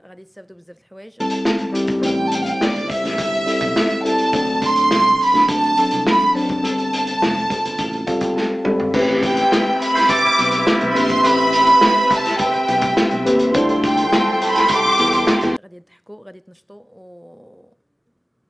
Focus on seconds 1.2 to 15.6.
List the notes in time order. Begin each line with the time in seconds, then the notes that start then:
Already playing: G3 C4 E4 A4 A5
1.30 closed hi-hat
1.45 snare
1.59 closed hi-hat
1.72 G3 C4 E4 G4, closed hi-hat
1.87 kick, closed hi-hat
2.00 A1 G3 C4 E4 C5, closed hi-hat
2.06 G5
2.27 A5
2.32 G5, closed hi-hat
2.44 F5, closed hi-hat
2.52 G5
2.61 G1 D5, snare
2.76 closed hi-hat
2.90 E5, kick, closed hi-hat
3.04 A1, snare, closed hi-hat
3.18 G1, kick, closed hi-hat
3.33 closed hi-hat
3.46 G3 C4 E4 A4, closed hi-hat
3.61 B1, kick, closed hi-hat
3.76 snare
3.90 closed hi-hat
4.03 G3 C4 E4 A4 A5, closed hi-hat
4.18 closed hi-hat
4.33 D2 F#3 C4 D4 A4, kick, closed hi-hat
4.47 closed hi-hat
4.62 C6, kick, closed hi-hat
4.76 closed hi-hat
4.91 C2, snare
5.06 closed hi-hat
5.21 B5, open hi-hat
5.34 D2, snare, closed hi-hat
5.48 D2 A5, kick, closed hi-hat
5.63 closed hi-hat
5.77 F#3 C4 D4 A4, closed hi-hat
5.91 C2, closed hi-hat
6.07 B5, snare
6.35 F#3 C4 D4 C5 A5, open hi-hat
6.49 kick, closed hi-hat
6.62 G1 G3 C4 F4 A4, closed hi-hat
6.78 closed hi-hat
6.93 closed hi-hat
7.07 closed hi-hat
7.22 F1, snare
7.37 closed hi-hat
7.50 kick, closed hi-hat
7.65 G1, closed hi-hat
7.78 A1, kick, closed hi-hat
7.93 closed hi-hat
8.07 G3 C4 F4 A4 F5, kick, closed hi-hat
8.21 G1 G5, kick, closed hi-hat
8.36 A5, snare
8.64 G3 C4 F4 A4 B5, mid tom
8.80 floor tom
8.92 A1 A3 C4 G4 B4 E5, kick, crash
9.23 G5, kick, closed hi-hat
9.37 closed hi-hat
9.52 snare
9.81 B5, closed hi-hat
9.95 E4 C5, snare, closed hi-hat
10.09 C4 A4 D6, kick, closed hi-hat
10.24 G3 E4, muted fingered electric bass stroke
10.38 B1, closed hi-hat
10.52 closed hi-hat
10.67 snare
10.81 B1, closed hi-hat
10.91 A3 B5
10.95 A#1 C4 G4 B4 C6, closed hi-hat
11.09 kick, closed hi-hat
11.23 A1 A3 C4 G4 B4 B5, closed hi-hat
11.38 closed hi-hat
11.53 closed hi-hat
11.66 closed hi-hat
11.81 snare
12.11 A5, kick, closed hi-hat
12.25 snare, closed hi-hat
12.39 G5, kick, closed hi-hat
12.53 muted fingered electric bass stroke, closed hi-hat
12.68 B1, closed hi-hat
12.81 kick, closed hi-hat
12.97 snare
13.11 B1, closed hi-hat
13.25 D#2 A3 C4 G4 B4, closed hi-hat
13.39 closed hi-hat
13.54 D2 C3 F3 G3 E4 F4 G4 A4 C5 E5 G5 C6, kick, closed hi-hat
13.69 closed hi-hat
13.84 G5, kick, closed hi-hat
13.97 closed hi-hat
14.13 snare
14.42 B5, closed hi-hat
14.56 snare, closed hi-hat
14.68 D6, kick, closed hi-hat
14.86 muted fingered electric bass stroke
14.98 E2, closed hi-hat
15.12 closed hi-hat
15.27 snare
15.41 E2, snare, closed hi-hat